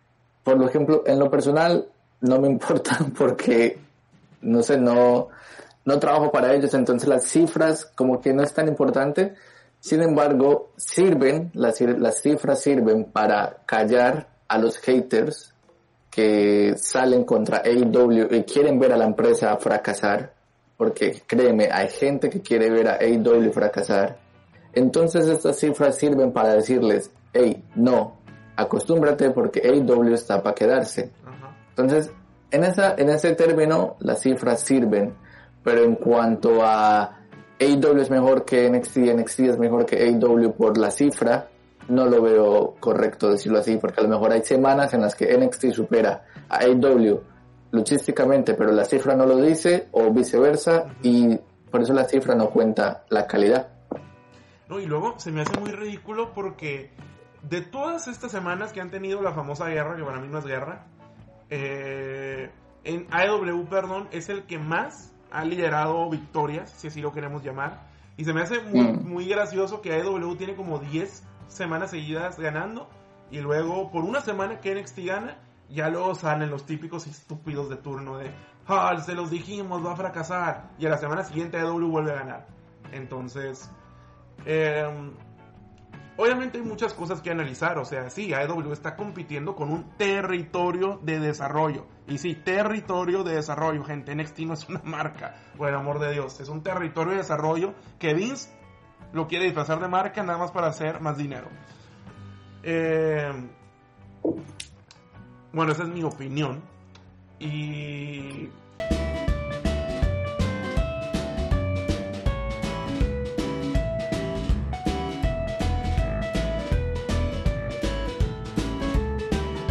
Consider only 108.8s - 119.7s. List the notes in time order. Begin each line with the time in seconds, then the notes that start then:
Already playing: E2 E5
108.90 D2 E3 G3 C#4 E4, snare, hi-hat pedal
109.14 C#4 E4, snare
109.28 D2 D3 D5, kick, snare
109.51 D5, snare
109.65 D2 D3 A3 C4 F#4 E5, snare, hi-hat pedal
109.88 D2 C4 F#4, snare
109.95 snare
110.02 F#2 A2 D5, kick, snare
110.25 D5, snare
110.39 G2 D3 A3 C4 F#4 C5, snare, hi-hat pedal
110.63 C4 F#4 C5, snare
110.70 snare
110.77 D2 D3 E5, kick, snare
111.01 snare
111.13 D2 D3 A3 C4 F#4, snare, hi-hat pedal
111.37 D2 C4 F#4, snare
111.51 F#2 D5, kick, snare
111.75 snare
111.88 G2, snare, hi-hat pedal
112.12 snare
112.26 A1 A2 C#5, kick, snare
112.49 snare
112.62 A1 E3 G3 C#4 E4, snare, hi-hat pedal
112.86 A1 C#4 E4, snare
112.94 snare
113.00 C#2 E2 B4, kick, snare
113.24 snare
113.38 D2 E3 G3 C#4 E4, snare, hi-hat pedal
113.60 C#4 E4, snare
113.69 snare
113.75 A1 A2 E5, kick, snare
113.99 snare
114.12 A1 E3 G3 C#4 E4, snare, hi-hat pedal
114.35 A1 C#4 E4, snare
114.42 snare
114.49 C#2 E2, kick, snare
114.73 F#5, snare
114.85 D2 E3 G3 C#4 E4, snare, hi-hat pedal
115.09 C#4 E4, snare
115.23 E1 E2 E5, kick, snare
115.47 E5, snare
115.59 E1 D3 G#3 B3 E4 F#5, snare, hi-hat pedal
115.83 E1 B3 E4, snare
115.91 snare
115.97 G#1 B2 E5, kick, snare
116.21 E5, snare
116.33 A1 D3 G#3 B3 E4 E5, snare, hi-hat pedal
116.58 D5, snare
116.65 snare
116.71 E1 E2 B4, kick, snare
116.95 B4, snare
117.09 E1 D3 G#3 B3 E4 D5, snare, hi-hat pedal
117.32 E1 B3 E4 C#5, snare
117.45 G#1 B2 D5, kick, snare
117.70 D5, snare
117.82 G#1 D3 G#3 B3 E4 C#5, snare, hi-hat pedal
118.06 B3 E4 B4, snare
118.20 A1 A2 A4, kick, snare
118.44 snare
118.56 A1 E3 G3 C#4 E4, snare, hi-hat pedal
118.80 A1 C#4 E4 C#5, snare
118.88 snare
118.94 C#2 E2 A4, kick, snare
119.18 A4, snare
119.31 D2 E3 G3 C#4 E4 G4, snare, hi-hat pedal
119.55 A4, snare